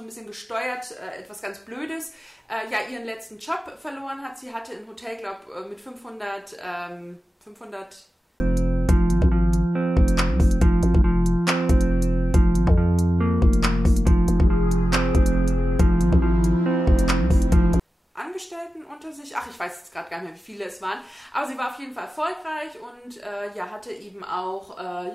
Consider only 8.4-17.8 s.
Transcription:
8.40 8.86 F1 loud
8.40 8.88 F3 medium
8.40 8.88 C4 medium
8.57 closed hi-hat medium
8.89 9.12 F1 loud
8.89 9.30 F3 medium
8.89 kick loud
8.89 closed hi-hat medium
9.10 9.21 G#1 loud
9.10 closed hi-hat medium
9.22 9.63 G#1 loud
9.22 kick loud
9.32 10.60 F3 medium
9.53 closed hi-hat medium
9.75 10.62 C4 medium
9.97 10.31 F1 loud
9.97 kick medium
10.08 closed hi-hat medium
10.18 clap loud
10.18 closed hi-hat medium
10.30 10.39 C2 loud
10.40 10.61 F1 loud
10.40 kick medium
10.40 open hi-hat medium
10.51 closed hi-hat medium
10.61 10.82 F1 loud
10.61 11.03 F3 loud
10.61 kick loud
10.61 closed hi-hat medium
10.83 10.94 G#1 loud
10.83 closed hi-hat medium
10.95 11.36 F1 loud
10.95 kick loud
11.04 12.33 F3 medium
11.26 closed hi-hat medium
11.47 12.34 C4 medium
11.47 clap loud
11.47 closed hi-hat medium
11.69 12.32 F1 loud
11.69 kick medium
11.69 closed hi-hat medium
11.81 closed hi-hat medium
12.02 closed hi-hat medium
12.34 12.57 F1 loud
12.34 12.76 F3 medium
12.34 kick loud
12.34 closed hi-hat medium
12.55 12.67 G#1 medium
12.55 closed hi-hat medium
12.67 13.39 F2 loud
12.67 kick loud
12.77 14.05 F3 medium
12.99 closed hi-hat medium
13.20 14.07 A#3 medium
13.42 13.83 F1 loud
13.42 kick medium
13.53 closed hi-hat medium
13.64 clap loud
13.64 closed hi-hat medium
13.85 14.06 F1 loud
13.85 kick medium
13.85 open hi-hat medium
13.96 closed hi-hat medium
14.06 14.27 F1 loud
14.06 14.49 F3 medium
14.06 17.80 F3 medium
14.06 17.80 C4 medium
14.06 15.78 G#4 medium
14.06 kick loud
14.06 closed hi-hat medium
14.28 14.39 F1 loud
14.28 closed hi-hat medium
14.40 15.12 F1 loud
14.40 kick loud
14.50 15.78 F3 medium
14.71 closed hi-hat medium
14.92 15.79 C4 medium
14.92 clap loud
14.92 closed hi-hat medium
15.15 15.77 F1 loud
15.15 kick medium
15.15 closed hi-hat medium
15.26 closed hi-hat medium
15.48 closed hi-hat medium
15.79 16.02 F1 loud
15.79 16.21 F3 medium
15.79 17.50 E4 medium
15.79 kick loud
15.79 closed hi-hat medium
16.01 16.12 G#1 loud
16.01 closed hi-hat medium
16.13 16.54 G#1 loud
16.13 kick loud
16.22 17.51 F3 medium
16.44 closed hi-hat medium
16.66 17.52 C4 medium
16.87 17.22 F1 loud
16.87 kick medium
16.99 closed hi-hat medium
17.09 clap loud
17.09 closed hi-hat medium
17.20 17.30 C2 loud
17.30 17.51 F1 loud
17.30 kick medium
17.30 open hi-hat soft
17.42 closed hi-hat medium
17.52 17.73 F1 loud
17.52 17.80 F3 loud
17.52 17.80 G#4 medium
17.52 kick loud
17.52 closed hi-hat medium
17.73 17.80 G#1 loud
17.73 closed hi-hat medium

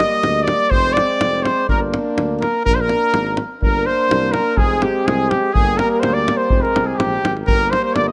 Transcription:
0.00 0.74 G3 medium
0.00 0.74 A#3 medium
0.00 0.45 D#5 loud
0.00 0.48 D#5 medium
0.00 davul high medium
0.23 0.51 D2 loud
0.23 davul high medium
0.43 0.72 D5 medium
0.48 davul high medium
0.70 0.99 F1 loud
0.70 1.69 G#3 medium
0.70 1.67 C4 medium
0.70 0.94 C5 loud
0.70 0.95 C5 loud
0.70 davul low medium
0.93 1.44 D5 loud
0.93 1.48 D5 medium
0.97 davul high medium
1.20 1.47 F1 medium
1.20 davul high medium
1.43 1.68 C5 medium
1.43 1.69 C5 medium
1.43 davul high medium
1.68 1.95 G1 medium
1.68 2.62 A#3 medium
1.68 2.48 D4 medium
1.68 1.80 A#4 medium
1.68 davul low medium
1.94 davul high medium
2.17 2.43 D2 medium
2.17 davul high medium
2.41 2.63 A#4 medium
2.41 2.64 A#4 medium
2.41 davul high medium
2.65 2.92 A#1 loud
2.65 3.41 A#3 medium
2.65 3.41 D4 medium
2.65 2.76 A#4 loud
2.65 davul low medium
2.74 2.82 C5 medium
2.74 davul high soft
2.81 3.38 A#4 loud
2.89 davul high medium
3.14 3.40 G#1 medium
3.14 davul high medium
3.27 davul high soft
3.37 davul high medium
3.60 3.88 G1 medium
3.60 4.61 A#3 medium
3.60 4.58 D4 medium
3.60 3.88 A#4 loud
3.60 3.88 A#4 medium
3.60 davul low medium
3.86 4.33 C5 medium
3.86 4.37 C5 medium
4.09 4.36 C2 loud
4.09 davul high medium
4.32 4.59 A#4 medium
4.32 4.62 A#4 medium
4.32 davul high medium
4.57 4.84 F1 medium
4.57 5.57 G#3 medium
4.57 5.53 C4 medium
4.57 4.84 G#4 medium
4.57 4.85 G#4 medium
4.57 davul low medium
4.82 5.07 G4 medium
4.82 5.09 G4 medium
4.82 davul high medium
5.06 5.32 C2 loud
5.06 5.31 G#4 medium
5.06 davul high medium
5.29 5.54 G4 medium
5.29 5.55 G4 medium
5.29 davul high medium
5.52 5.81 G1 loud
5.52 6.52 G3 medium
5.52 6.52 A#3 medium
5.52 5.78 G#4 loud
5.52 5.79 G#4 loud
5.52 davul low medium
5.77 5.87 A#4 medium
5.77 5.91 A#4 medium
5.77 davul high medium
5.88 6.01 A#4 medium
6.00 6.29 D2 medium
6.00 6.14 C5 medium
6.00 6.15 C5 medium
6.00 davul high medium
6.12 6.39 D5 medium
6.12 6.38 D5 medium
6.28 davul high medium
6.37 6.63 C5 medium
6.37 6.62 C5 medium
6.50 6.64 F1 loud
6.50 7.28 G#3 medium
6.50 7.28 C4 medium
6.50 davul low medium
6.61 6.86 A#4 medium
6.61 6.88 A#4 medium
6.65 davul high soft
6.74 6.96 C2 medium
6.74 davul high medium
6.85 6.96 G#4 medium
6.85 7.00 G#4 medium
6.94 7.20 A#1 loud
6.94 7.33 G4 medium
6.94 7.35 G4 loud
7.00 davul high medium
7.22 7.44 G#1 medium
7.22 davul high medium
7.37 davul high soft
7.46 7.73 G1 loud
7.46 8.12 G3 medium
7.46 8.12 A#3 medium
7.46 7.71 A#4 loud
7.46 7.72 A#4 loud
7.46 davul low medium
7.70 7.82 C5 medium
7.70 7.84 C5 loud
7.70 davul high medium
7.82 7.96 C5 medium
7.82 7.97 C5 medium
7.94 8.12 G1 medium
7.94 8.07 D5 loud
7.94 8.08 D5 loud
7.94 davul high medium
8.07 8.12 D#5 medium

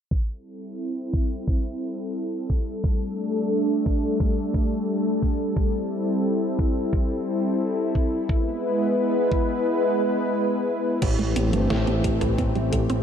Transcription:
0.11 8.25 G3 medium
0.11 2.81 C4 medium
0.11 2.81 E4 medium
0.11 8.25 A4 medium
0.11 kick loud
1.13 kick medium
1.48 kick loud
2.50 kick medium
2.84 5.54 A3 medium
2.84 5.54 D4 medium
2.84 kick loud
3.86 kick medium
4.20 kick loud
4.54 kick loud
5.22 kick medium
5.56 8.26 C4 medium
5.56 10.98 E4 medium
5.56 kick loud
6.59 kick loud
6.93 kick loud
7.95 kick medium
8.29 10.99 G#3 medium
8.29 10.99 B3 medium
8.29 10.99 B4 medium
8.29 kick loud
9.32 kick loud
11.02 11.17 A1 loud
11.02 13.02 E3 medium
11.02 11.09 G3 medium
11.02 13.02 A3 medium
11.02 13.02 C4 medium
11.02 13.02 G4 medium
11.02 kick loud
11.02 closed hi-hat medium
11.02 crash medium
11.19 11.34 A1 medium
11.19 11.31 A3 medium
11.19 closed hi-hat soft
11.36 11.51 A1 medium
11.36 11.49 C4 medium
11.36 closed hi-hat medium
11.53 11.68 G1 medium
11.53 11.61 G3 medium
11.53 closed hi-hat medium
11.70 11.85 A1 loud
11.70 11.83 A3 loud
11.70 snare loud
11.70 closed hi-hat soft
11.87 12.03 A1 medium
11.87 12.00 C4 medium
11.87 closed hi-hat soft
12.04 12.20 A1 medium
12.04 12.12 G3 medium
12.04 kick loud
12.04 closed hi-hat medium
12.21 12.37 A1 medium
12.21 12.34 A3 medium
12.21 closed hi-hat medium
12.21 mid tom medium
12.38 12.54 A1 loud
12.38 12.55 C4 medium
12.38 kick loud
12.38 closed hi-hat medium
12.55 12.71 A1 medium
12.55 12.68 G3 medium
12.55 closed hi-hat soft
12.73 12.88 A1 medium
12.73 12.85 A3 medium
12.73 kick medium
12.73 closed hi-hat medium
12.90 13.02 A1 medium
12.90 13.02 C4 loud
12.90 closed hi-hat medium

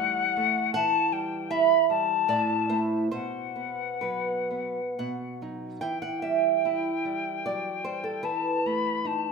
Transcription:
0.00 0.71 E3 medium
0.00 0.37 G3 soft
0.00 0.21 A3 soft
0.00 0.74 F#5 medium
0.37 0.75 A3 soft
0.74 2.25 E3 medium
0.74 1.47 F#5 loud
0.74 1.14 A5 medium
1.12 1.74 G3 soft
1.12 1.52 G5 medium
1.51 2.13 E4 soft
1.51 2.25 E5 medium
1.51 1.88 B5 medium
1.89 2.29 G3 soft
1.89 2.79 A5 medium
2.28 3.08 A2 medium
2.28 2.67 D5 medium
2.69 3.07 A3 soft
2.69 3.07 E4 soft
2.69 3.09 C5 medium
3.11 4.93 B2 soft
3.11 3.97 C5 medium
3.11 5.37 F#5 medium
3.56 4.30 B3 soft
4.01 4.79 F#3 soft
4.01 4.93 B4 medium
4.51 4.98 B3 soft
4.99 5.81 B2 soft
4.99 5.80 F#5 medium
5.42 5.79 F#3 soft
5.42 5.79 D#4 soft
5.81 8.20 E3 soft
5.81 6.01 G5 medium
5.81 8.26 G5 medium
6.02 6.22 F#5 medium
6.22 6.90 G3 soft
6.22 7.41 E5 medium
6.65 7.30 E4 soft
7.05 7.68 G3 soft
7.46 7.85 F#3 soft
7.46 7.83 D5 medium
7.84 8.24 G3 soft
7.84 8.04 C5 medium
8.04 8.24 A4 medium
8.23 9.31 E3 soft
8.23 9.31 B4 medium
8.23 8.68 A5 medium
8.66 9.29 A3 soft
8.66 9.08 B5 medium
9.05 9.31 D#4 soft
9.05 9.31 A5 medium

